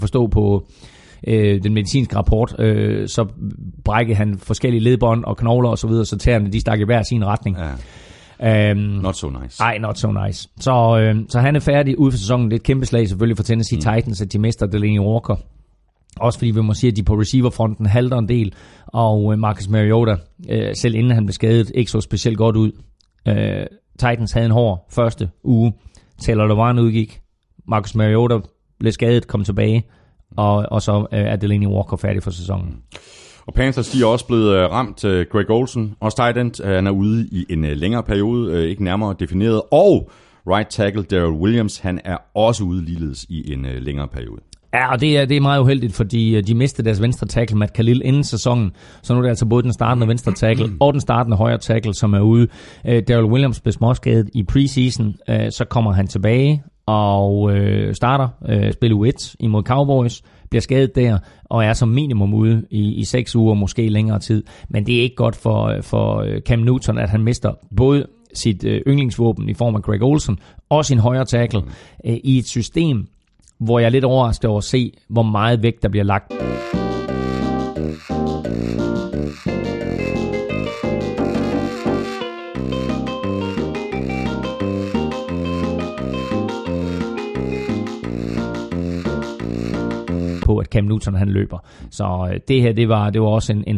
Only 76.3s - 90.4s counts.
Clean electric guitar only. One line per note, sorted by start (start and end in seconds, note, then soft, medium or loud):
76.30 76.54 B4 medium
76.30 76.53 D5 medium
79.48 79.64 F4 medium
79.48 79.64 C5 medium
79.65 79.96 F4 medium
79.65 79.96 A#4 medium
79.99 80.30 G#4 medium
79.99 80.30 C5 medium
80.33 80.49 G#4 medium
80.33 80.49 C5 medium
80.50 80.66 C5 medium
80.50 80.66 D#5 medium
80.66 80.82 A#4 medium
80.66 80.82 D5 medium
80.83 81.00 G#4 medium
80.83 81.00 C5 medium
81.00 82.16 G4 medium
81.00 82.20 B4 medium
82.21 82.26 B4 medium
82.38 82.71 C5 medium
82.72 82.88 C5 medium
82.90 82.95 D#5 medium
83.08 83.41 C5 medium
83.41 83.76 A#4 medium
83.75 83.91 G#4 medium
83.92 83.97 G4 medium
84.09 84.25 G4 medium
84.27 84.32 A#4 medium
84.45 84.94 C5 loud
84.95 85.11 A#4 medium
85.12 85.43 C5 medium
85.45 85.77 C5 medium
85.79 86.11 D#5 loud
86.14 86.46 C5 medium
86.48 86.65 A#4 medium
86.65 86.82 C5 medium
86.82 87.18 A#4 medium
87.17 87.51 G#4 medium
87.52 87.84 G#4 medium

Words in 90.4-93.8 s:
på, at Cam Newton han løber. Så øh, det her, det var, det var også en, en